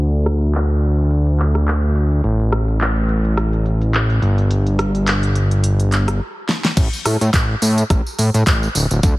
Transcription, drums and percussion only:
0.13 closed hi-hat
0.26 cross-stick, closed hi-hat
0.42 closed hi-hat
0.54 clap, closed hi-hat
0.70 closed hi-hat
0.83 closed hi-hat
0.98 closed hi-hat
1.11 closed hi-hat
1.27 closed hi-hat
1.39 clap, closed hi-hat
1.55 cross-stick, closed hi-hat
1.67 clap, closed hi-hat
1.83 closed hi-hat
1.96 closed hi-hat
2.11 closed hi-hat
2.24 closed hi-hat
2.40 closed hi-hat
2.52 cross-stick, closed hi-hat
2.68 closed hi-hat
2.81 clap, closed hi-hat
2.96 closed hi-hat
3.09 closed hi-hat
3.25 closed hi-hat
3.37 cross-stick, closed hi-hat
3.53 closed hi-hat
3.66 closed hi-hat
3.82 closed hi-hat
3.94 clap, closed hi-hat
4.10 closed hi-hat
4.22 closed hi-hat
4.38 closed hi-hat
4.51 closed hi-hat
4.67 closed hi-hat
4.79 cross-stick, closed hi-hat
4.95 closed hi-hat
5.07 clap, closed hi-hat
5.23 closed hi-hat
5.36 closed hi-hat
5.51 closed hi-hat
5.64 closed hi-hat
5.80 closed hi-hat
5.92 clap, closed hi-hat
6.08 cross-stick, closed hi-hat
6.49 snare
6.65 snare
6.77 kick, closed hi-hat, crash, tambourine
6.93 tambourine
7.05 cross-stick, open hi-hat, tambourine
7.21 closed hi-hat, tambourine
7.34 kick, clap, closed hi-hat, tambourine
7.62 open hi-hat, tambourine
7.78 closed hi-hat, tambourine
7.90 kick, cross-stick, closed hi-hat, tambourine
8.06 tambourine
8.19 open hi-hat, tambourine
8.34 closed hi-hat, tambourine
8.47 kick, clap, closed hi-hat, tambourine
8.63 tambourine
8.75 open hi-hat, tambourine
8.91 closed hi-hat, tambourine
9.03 kick, closed hi-hat, tambourine

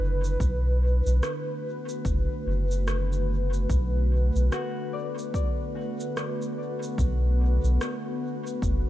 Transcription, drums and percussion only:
0.24 shaker
0.40 kick, shaker
1.07 shaker
1.23 cross-stick, shaker
1.89 shaker
2.05 kick, shaker
2.71 shaker
2.88 cross-stick, shaker
3.12 shaker
3.53 shaker
3.70 kick, shaker
4.36 shaker
4.52 cross-stick, shaker
5.18 shaker
5.34 kick, shaker
6.00 shaker
6.17 cross-stick, shaker
6.42 shaker
6.83 shaker
6.98 kick, shaker
7.65 shaker
7.81 cross-stick, shaker
8.47 shaker
8.62 kick, shaker

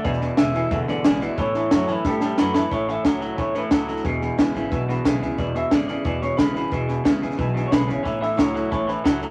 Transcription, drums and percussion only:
0.04 kick, snare
0.13 snare
0.21 snare
0.37 snare, hi-hat pedal
0.54 snare
0.71 kick, snare
0.88 snare
1.04 snare, hi-hat pedal
1.21 snare
1.37 kick, snare
1.54 snare
1.71 snare, hi-hat pedal
1.88 snare
2.05 kick, snare
2.21 snare
2.38 snare, hi-hat pedal
2.54 snare
2.71 kick, snare
2.88 snare
3.05 kick, snare, hi-hat pedal
3.21 snare
3.38 kick, snare
3.55 snare
3.71 kick, snare, hi-hat pedal
3.88 snare
3.96 snare
4.04 kick, snare
4.22 snare
4.38 kick, snare, hi-hat pedal
4.55 snare
4.72 kick, snare
4.89 snare
5.05 kick, snare, hi-hat pedal
5.22 snare
5.38 kick, snare
5.55 snare
5.71 kick, snare, hi-hat pedal
5.88 snare
6.05 kick, snare
6.22 snare
6.38 kick, snare, hi-hat pedal
6.56 snare
6.72 kick, snare
6.89 snare
7.05 kick, snare, hi-hat pedal
7.22 snare
7.31 snare
7.39 kick, snare
7.56 snare
7.72 kick, snare, hi-hat pedal
7.89 snare
8.05 kick, snare
8.23 snare
8.39 kick, snare, hi-hat pedal
8.56 snare
8.72 kick, snare
8.88 snare
9.05 kick, snare, hi-hat pedal
9.22 snare

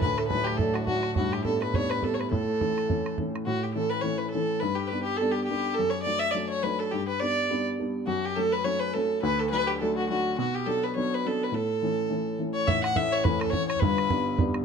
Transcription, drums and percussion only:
0.02 bodhran
0.18 bodhran
0.30 bodhran
0.47 bodhran
0.59 bodhran
0.75 bodhran
0.87 bodhran
1.03 bodhran
1.16 bodhran
1.33 bodhran
1.45 bodhran
1.62 bodhran
1.74 bodhran
1.91 bodhran
2.03 bodhran
2.21 bodhran
2.33 bodhran
2.61 bodhran
2.78 bodhran
2.90 bodhran
3.06 bodhran
3.18 bodhran
3.36 bodhran
12.68 bodhran
12.84 bodhran
12.96 bodhran
13.25 bodhran
13.41 bodhran
13.47 bodhran
13.53 bodhran
13.70 bodhran
13.76 bodhran
13.82 bodhran
13.98 bodhran
14.10 bodhran
14.39 bodhran
14.54 bodhran

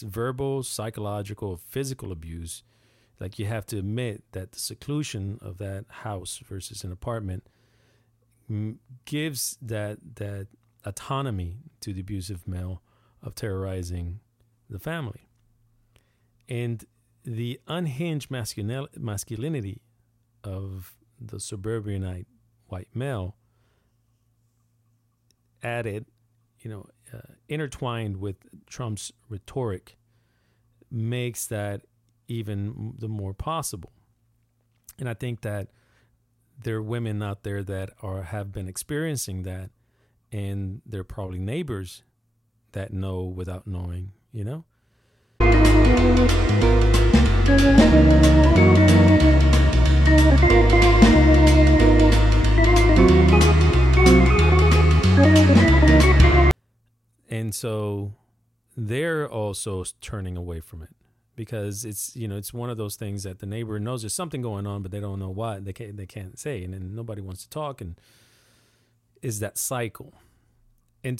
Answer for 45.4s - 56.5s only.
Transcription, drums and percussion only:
45.52 ride
45.65 cross-stick, hi-hat pedal, ride
45.85 ride
45.97 ride
46.17 ride
46.29 hi-hat pedal, ride
46.49 ride
46.61 ride
46.81 ride
46.94 cross-stick, hi-hat pedal, ride
47.13 snare, ride
47.25 ride
47.46 ride
47.58 hi-hat pedal, ride
47.78 snare, ride
48.10 ride
48.23 cross-stick, hi-hat pedal, ride
48.43 ride
48.56 ride
48.75 ride
48.88 hi-hat pedal, ride
49.08 ride
49.20 ride
49.40 ride
49.53 cross-stick, hi-hat pedal, ride
49.73 ride
49.85 ride
50.05 ride
50.18 hi-hat pedal, ride
50.38 ride
50.50 ride
50.70 ride
50.82 cross-stick, hi-hat pedal, ride
51.02 snare, ride
51.34 ride
51.47 hi-hat pedal, ride
51.67 ride
51.80 ride
51.99 ride
52.12 cross-stick, hi-hat pedal, ride
52.32 ride
52.44 ride
52.64 ride
52.76 hi-hat pedal, ride
52.96 ride
53.08 ride
53.28 ride
53.41 cross-stick, hi-hat pedal, ride
53.61 ride
53.73 ride
53.93 ride
54.06 hi-hat pedal, ride
54.26 ride
54.39 ride
54.59 ride
54.71 cross-stick, hi-hat pedal, ride
54.91 ride
55.03 ride
55.23 ride
55.36 hi-hat pedal, ride
55.55 snare, ride
55.68 ride
55.87 ride
56.00 cross-stick, hi-hat pedal, ride
56.20 kick, ride

